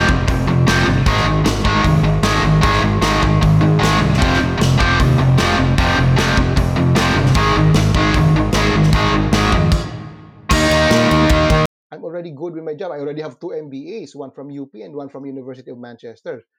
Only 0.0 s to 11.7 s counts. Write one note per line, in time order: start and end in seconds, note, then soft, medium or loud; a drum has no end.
0.08 0.27 F1 medium
0.08 0.26 F2 medium
0.08 0.26 C3 medium
0.08 kick medium
0.28 0.46 F1 medium
0.28 0.45 F2 medium
0.28 0.45 C3 medium
0.28 kick medium
0.28 open hi-hat soft
0.47 0.65 F2 medium
0.47 0.65 C3 medium
0.67 0.85 F1 medium
0.67 0.84 F2 medium
0.67 0.85 C3 medium
0.67 0.86 F3 loud
0.67 snare loud
0.67 open hi-hat soft
0.86 1.06 G1 medium
0.86 1.04 F2 medium
0.86 1.04 C3 medium
1.06 1.24 G#1 medium
1.06 1.24 G#2 medium
1.06 1.25 D#3 medium
1.06 1.25 G#3 loud
1.06 kick loud
1.06 open hi-hat soft
1.17 snare soft
1.24 1.43 G#1 medium
1.24 1.43 G#2 medium
1.24 1.44 D#3 medium
1.44 1.64 G#1 medium
1.44 1.63 G#2 medium
1.44 1.63 D#3 medium
1.44 snare loud
1.44 open hi-hat soft
1.64 1.84 G#1 medium
1.64 1.81 G#2 medium
1.64 1.82 D#3 loud
1.64 1.84 G#3 loud
1.64 kick medium
1.82 2.02 F1 medium
1.82 2.01 G#2 medium
1.82 2.02 D#3 medium
1.82 kick medium
1.82 open hi-hat soft
2.03 2.22 G#1 medium
2.03 2.22 G#2 medium
2.03 2.22 D#3 medium
2.22 2.42 G#1 medium
2.22 2.41 G#2 medium
2.22 2.41 D#3 medium
2.22 2.43 G#3 loud
2.22 snare loud
2.22 open hi-hat medium
2.42 2.62 G#1 medium
2.42 2.60 G#2 medium
2.42 2.61 D#3 medium
2.61 2.82 G#1 medium
2.61 2.80 G#2 medium
2.61 2.81 D#3 medium
2.61 2.81 G#3 medium
2.61 kick loud
2.61 open hi-hat soft
2.73 snare soft
2.81 3.01 G#1 medium
2.81 3.00 G#2 medium
2.81 3.00 D#3 medium
3.01 3.20 G#1 medium
3.01 3.21 G#2 medium
3.01 3.21 D#3 medium
3.01 3.21 G#3 medium
3.01 snare loud
3.01 open hi-hat medium
3.22 3.41 G#1 medium
3.22 3.40 G#2 medium
3.22 3.40 D#3 medium
3.22 kick medium
3.41 3.61 G#1 medium
3.41 3.59 G#2 medium
3.41 3.60 D#3 medium
3.41 kick medium
3.41 open hi-hat soft
3.61 3.78 G#2 medium
3.61 3.80 G#2 medium
3.61 3.79 D#3 medium
3.79 4.00 G#1 medium
3.79 3.97 G#2 medium
3.79 3.98 D#3 medium
3.79 3.99 G#3 loud
3.83 snare medium
3.83 open hi-hat soft
3.99 4.19 C2 medium
3.99 4.18 G#2 medium
3.99 4.18 D#3 medium
4.14 snare soft
4.18 4.40 F1 medium
4.18 4.37 F2 medium
4.18 4.38 C3 medium
4.18 4.39 F3 medium
4.18 kick medium
4.23 open hi-hat soft
4.34 snare soft
4.38 4.59 F1 medium
4.38 4.57 F2 medium
4.38 4.57 C3 medium
4.58 4.79 F1 medium
4.58 4.77 F2 medium
4.58 4.77 C3 medium
4.58 snare loud
4.58 open hi-hat soft
4.78 4.99 F1 medium
4.78 4.98 F2 medium
4.78 4.98 C3 medium
4.78 4.98 F3 medium
4.78 kick medium
4.99 5.18 D#2 medium
4.99 5.17 F2 medium
4.99 5.18 C3 medium
4.99 kick medium
4.99 open hi-hat soft
5.19 5.38 F1 medium
5.19 5.37 F2 medium
5.19 5.37 C3 medium
5.38 5.58 F1 medium
5.38 5.56 F2 loud
5.38 5.57 C3 loud
5.38 5.57 F3 loud
5.38 snare loud
5.38 open hi-hat soft
5.57 5.77 F1 medium
5.57 5.76 F2 medium
5.57 5.76 C3 medium
5.78 5.97 F1 medium
5.78 5.96 F2 medium
5.78 5.96 C3 loud
5.78 5.97 F3 loud
5.78 kick medium
5.78 open hi-hat soft
5.97 6.16 F1 medium
5.97 6.15 F2 medium
5.97 6.15 C3 medium
6.16 6.36 F1 medium
6.16 6.35 F2 loud
6.16 6.36 C3 medium
6.16 6.36 F3 medium
6.16 snare loud
6.16 open hi-hat soft
6.37 6.56 F1 medium
6.37 6.55 F2 medium
6.37 6.55 C3 medium
6.37 kick medium
6.57 6.75 F1 medium
6.57 6.74 F2 medium
6.57 6.74 C3 medium
6.57 kick medium
6.57 open hi-hat soft
6.77 6.94 F2 medium
6.77 6.94 C3 medium
6.95 7.14 F1 medium
6.95 7.14 F2 medium
6.95 7.15 C3 medium
6.95 7.15 F3 loud
6.95 snare loud
6.95 open hi-hat soft
7.14 7.34 G1 medium
7.14 7.33 F2 medium
7.14 7.34 C3 medium
7.26 snare soft
7.34 7.54 G#1 medium
7.34 7.54 G#2 medium
7.34 7.54 D#3 medium
7.34 7.55 G#3 medium
7.34 kick loud
7.34 open hi-hat soft
7.55 7.73 G#1 medium
7.55 7.73 G#2 medium
7.55 7.74 D#3 medium
7.74 7.93 G#1 medium
7.74 7.93 G#2 medium
7.74 7.93 D#3 medium
7.74 snare loud
7.74 open hi-hat soft
7.95 8.13 G#1 medium
7.95 8.14 G#2 medium
7.95 8.14 D#3 medium
7.95 8.14 G#3 loud
7.95 kick medium
8.14 8.33 F1 medium
8.14 8.33 G#2 medium
8.14 8.33 D#3 medium
8.14 kick medium
8.14 open hi-hat soft
8.33 8.52 G#1 medium
8.33 8.53 G#2 medium
8.33 8.53 D#3 medium
8.53 8.72 G#1 medium
8.53 8.73 G#2 medium
8.53 8.73 D#3 medium
8.53 8.73 G#3 loud
8.53 snare loud
8.53 open hi-hat soft
8.73 8.92 G#1 medium
8.73 8.92 G#2 medium
8.73 8.92 D#3 medium
8.83 snare soft
8.93 9.11 G#1 medium
8.93 9.12 G#2 medium
8.93 9.12 D#3 medium
8.93 9.13 G#3 loud
8.93 kick loud
8.93 open hi-hat soft
9.12 9.31 G#1 medium
9.12 9.31 G#2 medium
9.12 9.31 D#3 medium
9.31 9.50 G#1 medium
9.31 9.51 G#2 medium
9.31 9.52 D#3 medium
9.31 9.52 G#3 medium
9.31 snare loud
9.31 open hi-hat soft
9.52 9.71 F2 medium
9.52 9.71 G#2 medium
9.52 9.71 D#3 medium
9.52 kick medium
9.72 kick medium
9.72 crash medium
10.50 10.66 D#2 loud
10.50 11.66 D#3 medium
10.50 11.66 A#3 medium
10.50 11.66 D#4 loud
10.50 kick loud
10.50 crash loud
10.70 10.85 D#2 medium
10.70 ride medium
10.91 11.05 A#2 medium
10.91 snare loud
10.91 ride medium
11.11 11.25 D#2 medium
11.11 ride medium
11.29 11.44 D#2 medium
11.29 kick loud
11.29 ride loud
11.50 11.64 D#3 medium
11.50 kick medium
11.50 ride medium